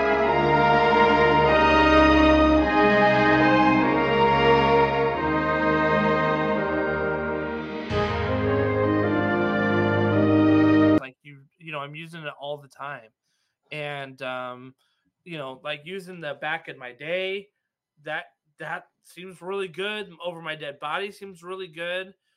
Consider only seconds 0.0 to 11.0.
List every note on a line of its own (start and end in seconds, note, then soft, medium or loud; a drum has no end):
0.00 0.25 C#2 medium
0.00 0.25 C#3 medium
0.00 0.10 G#3 medium
0.00 0.29 G#3 loud
0.00 0.30 A#3 medium
0.00 0.10 E4 medium
0.00 0.27 E4 medium
0.00 0.25 G#4 loud
0.00 0.28 G#4 medium
0.00 0.25 A#4 medium
0.00 0.25 E5 loud
0.00 0.28 G#5 loud
0.10 0.28 A#3 medium
0.10 0.29 C#4 medium
0.27 1.49 D2 medium
0.27 1.50 D3 loud
0.27 1.49 G#3 medium
0.27 1.49 A#3 loud
0.27 0.47 A#3 medium
0.27 1.50 F4 loud
0.27 0.47 F4 medium
0.27 1.46 A#4 loud
0.27 1.50 A#4 loud
0.27 1.47 A#4 medium
0.27 1.49 F5 loud
0.27 1.46 A#5 loud
0.48 0.68 G#3 medium
0.48 0.68 D4 medium
0.68 0.89 A#3 medium
0.68 0.89 F4 medium
0.88 1.09 G#3 medium
0.88 1.09 D4 medium
1.10 1.29 A#3 medium
1.10 1.29 F4 medium
1.30 1.49 G#3 medium
1.30 1.49 D4 medium
1.48 2.62 C#2 loud
1.48 2.62 C#3 loud
1.48 2.32 G3 medium
1.48 1.67 A#3 medium
1.48 2.59 D#4 loud
1.48 2.34 D#4 loud
1.48 1.67 D#4 medium
1.48 2.32 A#4 loud
1.48 2.33 D#5 loud
1.48 2.62 D#5 loud
1.48 2.37 A#5 loud
1.48 2.62 D#6 loud
1.69 1.87 G3 medium
1.69 1.87 C#4 medium
1.87 2.05 A#3 medium
1.87 2.05 D#4 medium
2.05 2.24 G3 medium
2.05 2.24 C#4 medium
2.24 2.42 A#3 medium
2.24 2.42 D#4 medium
2.43 2.62 G3 medium
2.43 2.62 C#4 medium
2.61 3.83 C2 loud
2.61 3.83 C3 medium
2.61 3.79 G#3 loud
2.61 3.42 G#3 loud
2.61 2.80 C4 loud
2.61 3.85 D#4 loud
2.61 2.80 D#4 medium
2.61 3.39 G#4 loud
2.61 3.43 G#4 loud
2.61 3.85 C5 loud
2.61 3.40 D#5 loud
2.61 3.40 G#5 loud
2.81 3.01 G#3 medium
2.81 2.99 C4 medium
3.00 3.20 C4 medium
3.00 3.21 D#4 medium
3.21 3.41 G#3 medium
3.21 3.40 C4 medium
3.41 3.83 C4 loud
3.41 3.61 C4 medium
3.41 3.61 D#4 medium
3.41 3.83 C5 loud
3.41 3.85 C5 medium
3.41 3.83 G#5 loud
3.41 3.83 C6 loud
3.62 3.83 G#3 medium
3.62 3.83 C4 medium
3.82 5.18 C#2 medium
3.82 5.18 C#3 medium
3.82 5.15 G#3 medium
3.82 4.03 A#3 medium
3.82 5.02 A#3 loud
3.82 4.03 C#4 medium
3.82 5.18 F4 medium
3.82 5.18 A#4 loud
3.82 5.17 C#5 medium
3.82 5.18 F5 medium
3.82 5.17 A#5 loud
4.05 4.26 G#3 medium
4.05 4.25 A#3 medium
4.26 4.47 A#3 medium
4.26 4.48 C#4 medium
4.49 4.71 G#3 medium
4.49 4.70 A#3 medium
4.71 4.93 A#3 medium
4.71 4.93 C#4 medium
4.95 5.18 G#3 medium
4.95 5.18 A#3 medium
5.16 7.64 D#2 medium
5.16 7.64 D#3 medium
5.16 7.43 D#3 medium
5.16 6.59 G#3 medium
5.16 5.40 C4 medium
5.16 7.46 D#4 loud
5.16 7.43 D#4 medium
5.16 6.54 D#4 medium
5.16 7.42 C5 medium
5.16 6.53 C5 medium
5.16 7.46 D#5 loud
5.41 5.65 G#3 medium
5.41 5.65 D#4 medium
5.64 5.88 C4 medium
5.88 6.11 G#3 medium
5.88 6.11 D#4 medium
6.10 6.32 C4 medium
6.34 6.56 G#3 medium
6.34 6.56 D#4 medium
6.56 7.54 G3 medium
6.56 6.77 A#3 medium
6.56 7.51 D#4 medium
6.56 7.52 A#4 medium
6.78 7.01 G3 medium
6.78 7.01 D#4 medium
7.00 7.23 A#3 medium
7.23 7.46 G3 medium
7.23 7.46 D#4 medium
7.46 7.67 A#3 medium
7.69 7.89 G3 medium
7.69 7.89 D#4 medium
7.88 10.98 G#1 medium
7.88 10.98 G#2 medium
7.88 9.04 D#3 medium
7.88 8.07 G#3 medium
7.88 9.05 G#4 medium
7.88 8.07 G#4 medium
7.88 8.99 G#4 medium
7.88 8.07 G#4 medium
7.88 10.08 C5 medium
7.88 9.05 C5 medium
7.88 8.99 D#5 medium
7.88 concert bass drum medium
7.88 crash medium
8.08 8.27 A#3 medium
8.08 8.27 A#4 medium
8.26 8.46 C4 medium
8.26 8.45 C5 medium
8.26 8.46 C5 medium
8.46 8.66 C#4 medium
8.46 8.65 C#5 medium
8.65 8.84 C4 medium
8.65 8.84 C5 medium
8.84 9.03 D#4 medium
8.84 9.03 D#5 medium
9.02 10.14 F3 medium
9.02 10.09 D4 medium
9.02 10.12 F4 medium
9.02 10.98 A#4 medium
9.02 10.11 D5 medium
9.02 10.12 D5 medium
9.02 9.39 F5 medium
9.02 10.11 F5 medium
9.40 9.76 G5 medium
9.75 10.12 F5 medium
10.10 10.98 G3 medium
10.10 10.98 D#4 loud
10.10 10.98 G4 medium
10.10 10.98 A#4 medium
10.10 10.88 D#5 medium
10.10 10.98 D#5 medium
10.10 10.47 D#5 medium
10.10 10.98 D#5 medium
10.48 10.83 G5 medium
10.82 10.98 F5 medium